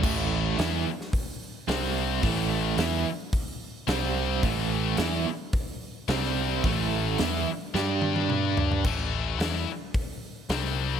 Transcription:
0.03 A1 A2 E3 A3, kick, crash
0.59 E2 E3 B3 E4, snare, open hi-hat
1.01 snare
1.13 kick, open hi-hat
1.68 C2 C3 G3 C4, snare, open hi-hat
1.84 snare
2.23 A1 A2 E3 A3, kick, open hi-hat
2.77 E2 E3 B3 E4, snare, open hi-hat
3.33 kick, open hi-hat
3.87 C2 C3 G3 C4, snare, open hi-hat
4.43 A1 A2 E3 A3, kick, open hi-hat
4.97 E2 E3 B3 E4, snare, open hi-hat
5.53 kick, open hi-hat
6.08 C2 C3 G3 C4, snare, open hi-hat
6.24 snare
6.64 A1 A2 E3 A3, kick, open hi-hat
7.18 E2 E3 B3 E4, snare, open hi-hat
7.74 G2 G3 D4 G4, snare
8.02 high tom
8.16 high tom
8.30 mid tom
8.57 floor tom
8.72 floor tom
8.85 A1 A2 E3 A3, kick, crash
9.39 E2 E3 B3 E4, snare, open hi-hat
9.94 kick, open hi-hat
10.49 C2 C3 G3 C4, snare, open hi-hat
10.64 snare

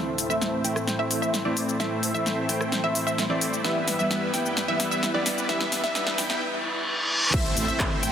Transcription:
Already playing: A2 E3 A3 C4 E4 C5 E5, riser
0.18 open hi-hat, shaker
0.29 E3 A3 C4 E4 C5 E5, shaker
0.41 snare, shaker
0.64 E3 A3 C4 E4 C5 G5, open hi-hat, shaker
0.76 cross-stick, shaker
0.88 snare, shaker
0.99 E3 A3 C4 E4 C5 E5
1.11 open hi-hat, shaker
1.22 A3 C4 E4 C5 E5, shaker
1.34 snare, shaker
1.45 E3 A3 C4 E4 C5 D5
1.57 open hi-hat, shaker
1.69 shaker
1.79 E3 A3 C4 E4 C5 E5, snare, shaker
2.03 open hi-hat, shaker
2.14 E3 A3 C4 E4 C5 E5, shaker
2.26 snare, shaker
2.49 E3 A3 C4 E4 C5 G5, open hi-hat, shaker
2.61 cross-stick, shaker
2.72 snare, shaker
2.83 E3 A3 C4 E4 C5 E5
2.95 open hi-hat, shaker
3.07 A3 C4 E4 C5 E5, shaker
3.18 snare, shaker
3.29 E3 A3 C4 E4 C5 D5
3.41 open hi-hat, shaker
3.53 shaker
3.64 G2 E3 G3 B3 E4 B4 E5, snare, shaker
3.88 snare, open hi-hat, shaker
3.99 E3 G3 B3 E4 B4 E5, shaker
4.11 snare, shaker
4.33 E3 G3 B3 E4 B4 G5, snare, open hi-hat, shaker
4.46 shaker
4.57 snare, shaker
4.68 E3 G3 B3 E4 B4 E5
4.80 snare, open hi-hat, shaker
4.91 G3 B3 E4 B4 E5, shaker
5.03 snare, shaker
5.14 E3 G3 B3 E4 B4 D5
5.26 snare, open hi-hat, shaker
5.38 shaker
5.48 E3 G3 B3 E4 B4 E5, snare, shaker
5.61 snare
5.72 snare, open hi-hat, shaker
5.83 E3 G3 B3 E4 B4 E5, snare, shaker
5.95 snare, shaker
6.07 snare
6.18 E3 G3 B3 E4 B4 G5, snare, open hi-hat, shaker
6.30 snare, shaker
6.41 reverse cymbal
7.34 E3 A3 C4 E4 C5 E5, kick, crash, impact, shaker
7.46 shaker
7.57 A1, open hi-hat, shaker
7.68 A3 C4 E4 C5 E5, shaker
7.80 kick, clap, shaker
8.03 A1 A3 C4 E4 C5 G5, open hi-hat, shaker

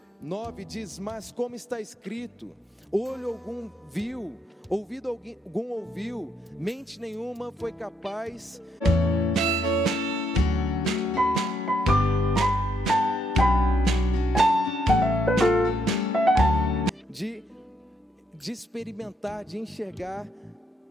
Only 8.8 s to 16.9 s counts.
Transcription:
8.84 E2 A2 E3 A3 C#4 E4 A4 C#5, kick, closed hi-hat
9.34 A3 C#4 E4 A4 E5, snare, closed hi-hat
9.63 A3 C#4 E4 A4 C#5
9.84 A3 C#4 E4 A4, snare, closed hi-hat
10.35 D2 D3 F#3 A3 C#4 F#4, kick, closed hi-hat
10.85 F#3 A3 C#4 F#4, snare, closed hi-hat
11.14 A3 C#4 F#4 B5
11.35 F#3 A3 C#4 F#4, snare, closed hi-hat
11.68 B5
11.86 G1 G2 D3 G3 B3 D4 G4 D6, kick, closed hi-hat
12.35 G3 B3 D4 G4 A#5, snare, closed hi-hat
12.41 B5
12.85 G3 B3 D4 G4, snare, closed hi-hat
12.89 A5
13.35 B1 B2 F#3 C#4 D4 G5, kick, closed hi-hat
13.40 B5
13.85 F#3 C#4 D4 F#4, snare, closed hi-hat
14.14 C#4 D4 F#4
14.35 F#3 C#4 D4 F#4 G#5, snare, closed hi-hat
14.39 A5
14.64 C#4 D4 F#4
14.86 A1 A2 E3 G3 A3 C#4 A4 F#5, kick, closed hi-hat
15.02 E5
15.27 B4
15.37 G3 A3 C#4 F4 A4, snare, closed hi-hat
15.41 A4
15.65 G3 A3 C#4 A4
15.87 G3 A3 C#4 A4, snare, closed hi-hat
16.15 E5
16.27 F#5
16.35 D2 D3 F#3 A3 C#4 A4 G#5, kick, closed hi-hat
16.39 A5
16.86 F#3

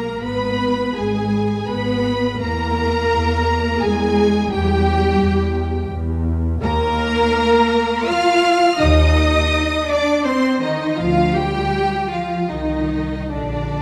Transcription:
Already playing: B1 A#3 A#4 A#5
0.22 G#1 B3 B4 B5
0.96 G#1 G#3 G#4 G#5
1.68 G#1 B3 B4 B5
2.40 E2 A#3 A#4 A#5
3.12 E2
3.82 E2 G#3 G#4 G#5
4.51 E2 G3 G4 G5
5.20 E2
5.91 E2
6.61 D#2 A#3 A#4 A#5
8.07 F4 F5 F6
8.79 D#2 D#4 D#5 D#6
9.87 D4 D5 D6
10.24 C4 C5 C6
10.61 D#3 D#4 D#5
10.97 D2 F3 F4 F5
11.35 G3 G4 G5
12.10 F3 F4 F5
12.49 C2 D#3 D#4 D#5
13.30 A#1 D3 D4 D5

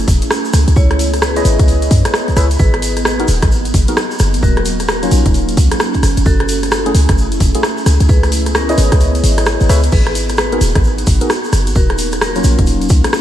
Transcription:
Already playing: A3 C#4 E4 G#4
0.08 E1, kick, open hi-hat, shaker
0.22 closed hi-hat, shaker
0.31 cross-stick, shaker
0.45 shaker
0.53 C#2 B3 G#4 D#5, cross-stick, open hi-hat, shaker
0.68 C#2, closed hi-hat, shaker
0.76 C#2 E4 C#5, kick, shaker
0.91 cross-stick, closed hi-hat
0.99 open hi-hat, shaker
1.14 cross-stick, closed hi-hat, shaker
1.22 G#4 B4, cross-stick, shaker
1.36 E4 G#4 B4 C#5 D#5, closed hi-hat, shaker
1.45 G#1, open hi-hat, shaker
1.59 C#2, kick, closed hi-hat, shaker
1.68 open hi-hat, shaker
1.82 closed hi-hat, shaker
1.91 F#2, kick, open hi-hat, shaker
2.05 cross-stick, closed hi-hat, shaker
2.14 cross-stick, shaker
2.28 kick, closed hi-hat, shaker
2.36 C#2 E4 G#4 B4 C#5 E5, cross-stick, open hi-hat, shaker
2.51 closed hi-hat, shaker
2.59 G#1 F#3 A#3 G#4 B4, kick, shaker
2.74 cross-stick, closed hi-hat
2.82 open hi-hat, shaker
2.97 cross-stick, closed hi-hat, shaker
3.05 G#4 B4, cross-stick, shaker
3.20 B3 D#4 F#4 G#4 A#4, closed hi-hat
3.28 D#1, open hi-hat, shaker
3.42 G#1, kick, cross-stick, closed hi-hat, shaker
3.52 shaker
3.65 closed hi-hat, shaker
3.74 F#1, kick, open hi-hat, shaker
3.87 B3 D#4 F#4 G#4 A#4, closed hi-hat, shaker
3.97 cross-stick, shaker
4.11 shaker
4.19 F#1, cross-stick, open hi-hat, shaker
4.34 G#1, closed hi-hat, shaker
4.43 D#1 C#4 F4 F#4 A#4, kick, shaker
4.57 cross-stick, closed hi-hat
4.65 open hi-hat, shaker
4.80 cross-stick, closed hi-hat, shaker
4.88 F#4 A#4, cross-stick, shaker
5.03 F#3 A#3 C#4 D#4 F4, closed hi-hat, shaker
5.11 A#1, open hi-hat, shaker
5.25 D#1, kick, closed hi-hat, shaker
5.34 open hi-hat, shaker
5.49 closed hi-hat, shaker
5.57 C#2, kick, open hi-hat, shaker
5.71 cross-stick, closed hi-hat, shaker
5.80 cross-stick, shaker
5.94 kick, closed hi-hat, shaker
6.03 F#1 A3 E4 G#4, cross-stick, open hi-hat, shaker
6.17 F#1, closed hi-hat, shaker
6.26 F#1 F#4 A4, kick, shaker
6.40 cross-stick, closed hi-hat
6.49 open hi-hat, shaker
6.63 cross-stick, closed hi-hat, shaker
6.71 F#4 A4, cross-stick, shaker
6.86 A3 C#4 E4 F#4 G#4, closed hi-hat
6.95 C#2, open hi-hat, shaker
7.09 F#1, kick, cross-stick, closed hi-hat, shaker
7.18 shaker
7.32 closed hi-hat, shaker
7.40 E1, kick, open hi-hat, shaker
7.55 A3 C#4 E4 F#4 G#4, closed hi-hat, shaker
7.63 cross-stick, shaker
7.78 shaker
7.86 C#2 B3 D#5, cross-stick, open hi-hat, shaker
8.00 C#2, closed hi-hat, shaker
8.09 C#2 G#4 B4, kick, shaker
8.23 cross-stick, closed hi-hat, shaker
8.32 open hi-hat, shaker
8.46 cross-stick, closed hi-hat, shaker
8.55 C#4 A#4, cross-stick, shaker
8.69 E4 G#4 B4 C#5 D#5, closed hi-hat, shaker
8.78 G#1, open hi-hat, shaker
8.92 C#2, kick, cross-stick, closed hi-hat, shaker
9.00 open hi-hat, shaker
9.15 closed hi-hat, shaker
9.24 G#1, open hi-hat, shaker
9.38 cross-stick, closed hi-hat, shaker
9.46 cross-stick, shaker
9.61 G#1, closed hi-hat, shaker
9.69 C#2 E4 G#4 B4 C#5 E5, cross-stick, open hi-hat, shaker
9.83 closed hi-hat, shaker
9.92 G#1 A#3 D#4 F#4 G#4 B4, kick, crash, shaker
10.07 cross-stick, closed hi-hat
10.15 open hi-hat, shaker
10.29 cross-stick, closed hi-hat, shaker
10.37 G#4 B4, cross-stick, shaker
10.52 B3 D#4 F#4 G#4 A#4, closed hi-hat
10.61 D#1, open hi-hat, shaker
10.75 G#1, kick, cross-stick, closed hi-hat, shaker
10.84 shaker
10.98 closed hi-hat, shaker
11.07 F#1, kick, open hi-hat, shaker
11.21 B3 D#4 F#4 G#4 A#4, closed hi-hat, shaker
11.30 cross-stick, shaker
11.44 shaker
11.53 F#1, cross-stick, open hi-hat, shaker
11.67 G#1, closed hi-hat, shaker
11.75 D#1 F#3 A#3 C#4 F4 F#4 A#4, kick, shaker
11.90 cross-stick, closed hi-hat
11.98 open hi-hat, shaker
12.12 cross-stick, closed hi-hat, shaker
12.21 F#4 A#4, cross-stick, shaker
12.35 F#3 A#3 C#4 D#4 F4, closed hi-hat, shaker
12.44 A#1, open hi-hat, shaker
12.59 D#1, kick, closed hi-hat, shaker
12.66 open hi-hat, shaker
12.82 closed hi-hat, shaker
12.89 C#2, kick, open hi-hat, shaker
13.04 cross-stick, closed hi-hat, shaker
13.13 cross-stick, shaker

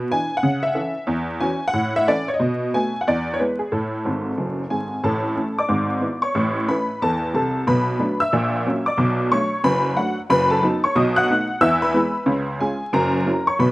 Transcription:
Already playing: B2
0.11 E3 D4 E4 G#5
0.37 F#5
0.43 C#3
0.63 E5
0.75 E3 C#4 A4
1.07 E2
1.40 E3 C#4 F#4 G#5
1.68 F#5
1.73 A2
1.96 E5
2.08 E3 C#4 A4 D5
2.28 C#5
2.34 D#5
2.40 B2
2.74 A3 B3 F#4 G#5
3.01 F#5
3.07 E2 D5
3.34 C#5
3.40 G#3 B3 E4 B4
3.59 G#4
3.72 A2 A4
4.05 G#1 G#2
4.38 F#1 F#2
4.70 G#1 G#2 G#4 G#5
5.04 A1 A2 A4 A5
5.36 A3 C#4 E4
5.59 D5 D6
5.68 G#1 G#2
6.00 B3 E4
6.22 C#5 C#6
6.35 A1 A2
6.68 A3 C#4 E4 B4 B5
7.02 E2 E3 A4 A5
7.34 C2 C3 A4 A5
7.67 B1 B2 B4 B5
7.99 F#3 A3 D4
8.20 E5 E6
8.33 A#1 A#2
8.66 F#3 A#3 C#4
8.86 D5 D6
8.98 B1 B2
9.31 F#3 A3 D4 C#5 C#6
9.64 F#1 F#2 B4 B5
9.96 F#3 A3 D4 F#4 F#5
10.30 F#1 F#2 B4 B5
10.50 A4 A5
10.63 F#3 B3 D#4
10.84 C#5 C#6
10.95 B1 B2 D#5 D#6
11.16 F#5 F#6
11.29 A3 B3 D#4
11.61 E2 E3 E5 E6
11.82 B4 B5
11.94 G#3 B3 E4
12.26 C#2 C#3
12.60 G#3 C#4 F4 G#4 G#5
12.93 F#1 F#2 A#4 A#5
13.26 F#3 C#4 E4
13.47 C#5 C#6
13.59 B1 B2 B4 B5

